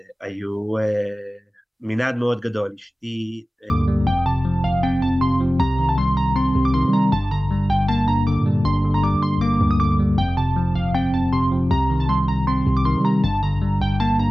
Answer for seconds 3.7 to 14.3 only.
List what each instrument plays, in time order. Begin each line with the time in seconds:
Already playing: 808-style bass D2, tine electric piano G2 G3 A#3
3.70 tine electric piano D3, synth keys D6
3.88 tine electric piano G3
4.07 808-style bass F1, tine electric piano F2, synth keys G5
4.26 tine electric piano C3, synth keys A5
4.45 tine electric piano F3
4.64 808-style bass D#1, synth keys F5
4.83 tine electric piano C4, synth keys G5
5.02 tine electric piano F2, synth keys A5
5.21 tine electric piano C3, synth keys C6
5.40 tine electric piano F3
5.59 808-style bass C2, tine electric piano C3, synth keys A#5
5.79 tine electric piano D#3
5.89 synth keys A5
5.98 tine electric piano G3, synth keys C6
6.17 synth keys A#5
6.36 tine electric piano C4, synth keys C6
6.55 808-style bass C2, tine electric piano C3
6.65 synth keys D6
6.74 tine electric piano D#3, synth keys C6
6.84 808-style bass G3
6.93 tine electric piano G3, synth keys A#5
7.12 808-style bass G1, tine electric piano G2, synth keys A5
7.31 tine electric piano D3, synth keys A#5
7.42 808-style bass A#1
7.50 tine electric piano G3
7.56 808-style bass G1
7.70 808-style bass G1, synth keys G5
7.88 tine electric piano A#3, synth keys A5
8.08 tine electric piano G2, synth keys A#5
8.27 tine electric piano D3, synth keys D6
8.37 808-style bass A#2
8.46 tine electric piano G3
8.65 808-style bass G1, tine electric piano G2, synth keys C6
8.84 tine electric piano D3
8.94 synth keys A#5
9.03 tine electric piano G3, synth keys D6
9.14 808-style bass G2
9.23 synth keys C6
9.37 808-style bass G1
9.41 tine electric piano A#3, synth keys D6
9.61 808-style bass D2, tine electric piano G2
9.71 synth keys D#6
9.80 tine electric piano D3, synth keys D6
9.99 tine electric piano G3
10.18 808-style bass F1, tine electric piano F2, synth keys G5
10.37 tine electric piano C3, synth keys A5
10.56 tine electric piano F3
10.75 808-style bass D#1, synth keys F5
10.94 tine electric piano C4, synth keys G5
11.14 tine electric piano F2, synth keys A5
11.32 tine electric piano C3, synth keys C6
11.52 tine electric piano F3
11.71 808-style bass C2, tine electric piano C3, synth keys A#5
11.90 tine electric piano D#3
12.00 synth keys A5
12.09 tine electric piano G3, synth keys C6
12.28 synth keys A#5
12.47 tine electric piano C4, synth keys C6
12.66 808-style bass C2, tine electric piano C3
12.77 synth keys D6
12.85 tine electric piano D#3, synth keys C6
12.96 808-style bass G3
13.05 tine electric piano G3, synth keys A#5
13.24 808-style bass G1, tine electric piano G2, synth keys A5
13.43 tine electric piano D3, synth keys A#5
13.53 808-style bass A#1
13.62 tine electric piano G3
13.67 808-style bass G1
13.81 808-style bass G1, synth keys G5
14.00 tine electric piano A#3, synth keys A5
14.19 tine electric piano G2, synth keys A#5